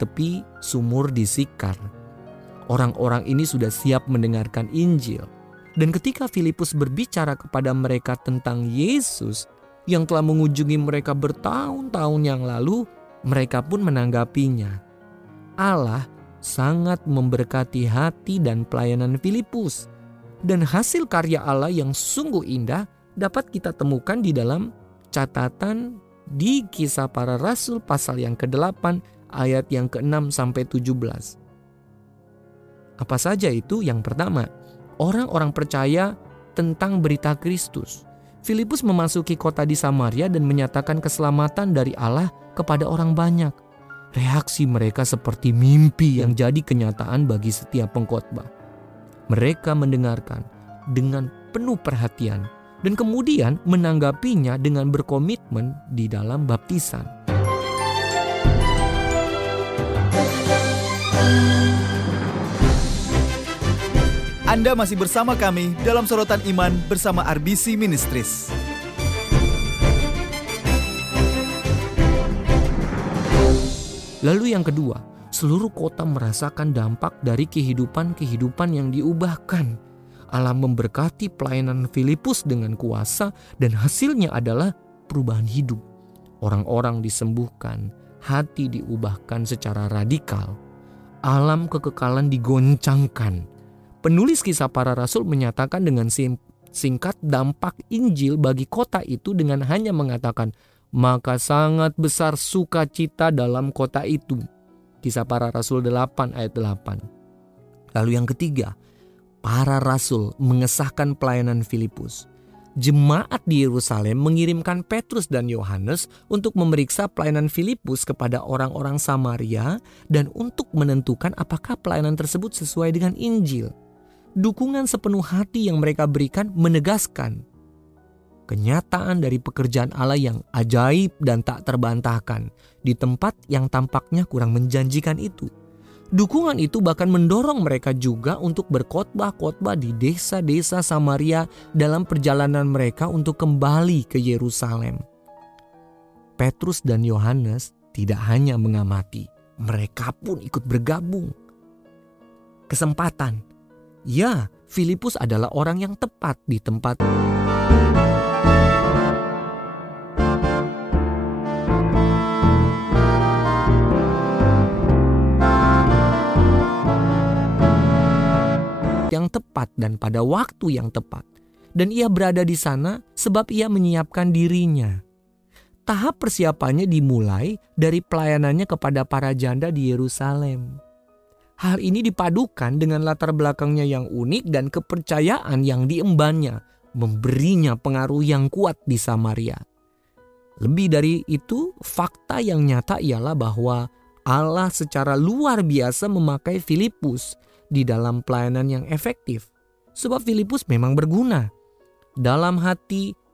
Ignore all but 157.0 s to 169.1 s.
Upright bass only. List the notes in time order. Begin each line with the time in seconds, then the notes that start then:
Already playing: G1
157.70 D2
157.94 A1
158.44 E1
158.75 B1
158.81 C2
158.87 C#2
158.93 D2
160.18 D2
160.42 D2
160.92 D2
161.68 A1
161.92 A1
162.42 E1
162.92 A#1
163.66 A#1
163.91 C2
164.40 G1
164.71 A1
164.77 A#1
164.83 B1
164.89 C2
165.62 C2
165.87 A#1
166.35 F1
166.85 A1
167.59 E1
168.33 A1
168.83 D2